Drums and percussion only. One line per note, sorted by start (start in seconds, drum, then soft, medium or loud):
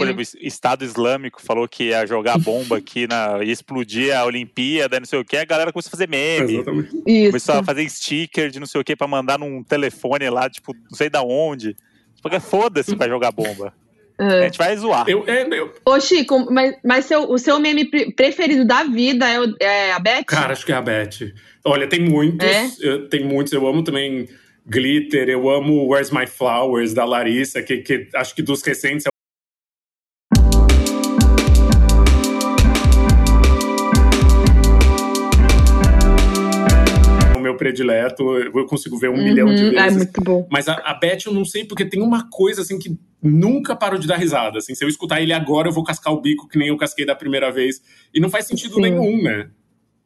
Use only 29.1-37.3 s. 30.35 kick loud
30.35 closed hi-hat medium
30.52 closed hi-hat medium
30.69 snare loud
30.69 closed hi-hat medium
30.86 closed hi-hat medium
31.04 closed hi-hat medium
31.21 kick medium
31.21 closed hi-hat loud
31.38 snare loud
31.38 closed hi-hat medium
31.47 kick loud
31.55 closed hi-hat loud
31.72 kick loud
31.72 closed hi-hat medium
31.89 closed hi-hat medium
32.07 snare loud
32.07 closed hi-hat medium
32.24 closed hi-hat medium
32.41 closed hi-hat medium
32.58 kick medium
32.58 snare soft
32.58 closed hi-hat medium
32.75 snare loud
32.75 closed hi-hat medium
32.84 kick loud
32.92 closed hi-hat medium
33.09 kick loud
33.09 closed hi-hat medium
33.27 closed hi-hat medium
33.44 snare loud
33.44 closed hi-hat medium
33.61 closed hi-hat medium
33.78 closed hi-hat medium
33.95 kick medium
33.95 closed hi-hat medium
34.12 snare loud
34.12 closed hi-hat medium
34.22 kick loud
34.29 closed hi-hat medium
34.47 kick loud
34.47 closed hi-hat medium
34.64 closed hi-hat medium
34.81 snare loud
34.81 closed hi-hat medium
34.98 closed hi-hat medium
35.15 closed hi-hat medium
35.32 kick medium
35.32 snare soft
35.32 closed hi-hat medium
35.49 snare loud
35.49 closed hi-hat medium
35.59 kick loud
35.67 closed hi-hat medium
35.84 kick loud
35.84 closed hi-hat medium
36.01 closed hi-hat medium
36.18 snare loud
36.18 closed hi-hat medium
36.35 closed hi-hat medium
36.52 closed hi-hat medium
36.69 kick medium
36.69 closed hi-hat medium
36.87 snare loud
36.87 closed hi-hat medium
36.96 kick loud
37.04 closed hi-hat medium
37.21 kick loud
37.21 closed hi-hat medium